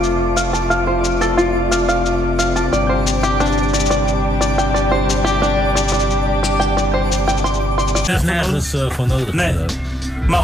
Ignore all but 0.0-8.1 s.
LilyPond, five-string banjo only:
\new Staff \with { instrumentName = "Five-string banjo" } { \time 4/4 \key g \dorian \tempo 4 = 89 f''8 f''16 a''16 f''16 c''8 a'16 f'8 f''16 f''8. f''16 a''16 | d''16 c''8 g'16 d'8 d''16 d''8. d''16 g''16 d''16 c''8 g'16 | d'8 d''16 d''8. d''16 g''16 d''16 c''16 r16 g''16 c'''16 r16 c'''16 d''16 | }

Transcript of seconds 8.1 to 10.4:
is nergens voor nergens eh, voor nodig. Nee. Maar